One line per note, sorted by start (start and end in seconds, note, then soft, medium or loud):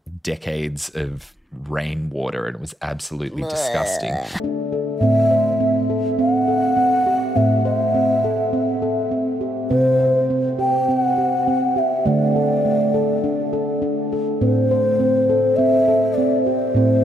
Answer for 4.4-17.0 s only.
4.40 4.98 D3 medium
4.40 4.73 D4 medium
4.73 5.02 A4 medium
4.99 7.32 A2 medium
4.99 5.31 C4 medium
4.99 5.84 E5 loud
5.31 5.60 C5 medium
5.60 5.90 C4 medium
5.90 6.19 A4 medium
6.19 6.48 C4 medium
6.19 7.38 F#5 medium
6.48 6.77 A4 medium
6.77 7.06 C4 medium
7.06 7.36 G4 medium
7.36 9.67 A2 medium
7.36 7.65 C4 medium
7.36 7.65 E5 medium
7.65 7.95 C5 medium
7.65 8.79 E5 medium
7.94 8.24 C4 medium
8.24 8.54 A4 medium
8.53 8.83 C4 medium
8.82 9.12 A4 medium
9.11 9.41 C4 medium
9.41 9.70 G4 medium
9.70 12.01 C3 medium
9.70 10.00 C4 medium
9.70 10.25 C5 medium
10.00 10.29 C5 medium
10.30 10.59 C4 medium
10.59 10.88 G4 medium
10.59 10.93 G5 medium
10.88 11.18 C4 medium
10.88 11.80 F#5 medium
11.18 11.47 G4 medium
11.48 11.76 C4 medium
11.76 12.05 G4 medium
11.76 12.08 E5 medium
12.06 14.37 D3 medium
12.06 12.35 A3 medium
12.06 13.82 D5 medium
12.36 12.64 A4 medium
12.65 12.94 A3 medium
12.94 13.23 A4 medium
13.24 13.53 D4 medium
13.53 13.82 A4 medium
13.82 14.11 D4 medium
14.12 14.41 A4 medium
14.41 16.72 A2 medium
14.41 14.70 C4 medium
14.41 15.58 C5 medium
14.71 15.00 C5 medium
15.00 15.29 C4 medium
15.30 15.58 A4 medium
15.56 15.87 C4 medium
15.56 16.15 E5 medium
15.88 16.17 A4 medium
16.14 16.46 C4 medium
16.14 16.42 D5 medium
16.43 16.75 G4 medium
16.43 17.04 C5 medium
16.75 17.04 A2 medium
16.75 17.04 C4 medium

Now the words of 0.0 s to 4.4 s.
decades of rainwater and it was absolutely disgusting.